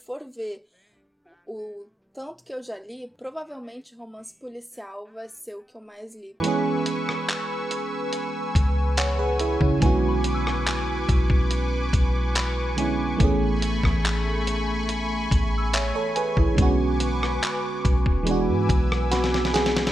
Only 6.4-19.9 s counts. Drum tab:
HH |x---x---x---x---x---x---x---x---|x---x---x---x---x---x---x---x---|x---x---x---x---x---x---x---x---|x---x---x---x---x---x---x---x---|
CP |--------x---------------x-------|--------x---------------x-------|--------x---------------x-------|--------x-----------------------|
SD |------r-------------------------|------r-------------------------|------r-------------------------|------r---------------r-oooooooo|
BD |--------------------o---------o-|o-----------o-o-----o-----------|o-----o-------------o---------o-|o-----------o-o-----o-----------|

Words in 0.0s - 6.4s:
for ver o tanto que eu já li, provavelmente romance policial vai ser o que eu mais li,